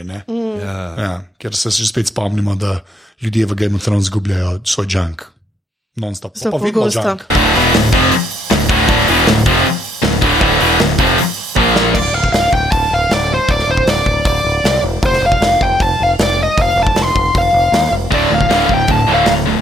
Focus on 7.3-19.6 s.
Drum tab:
CC |----------------|----------------|----------------|x---------------|
HH |o-o-o-o-o-o-o-o-|o-o-o-o-o-o-o-o-|o-o-o-o-o-o-----|----o---o---o---|
SD |----o-------o---|----o-------o---|----o---------o-|----o-------o---|
BD |o-----o-------o-|o-----o-------o-|o-----o-----o---|o--o--o-o-------|

CC |----------------|----------------|----------------|----------------|
HH |o---o---o---o---|o---o---o---o---|o---o---o---o---|o---o---o---o---|
SD |-o--o-------o---|-o--o-------o---|----o-------o---|----o-------o---|
BD |o--o--o-o-------|o--o--o-o-------|o--o--o-o-------|o--o--o-o-------|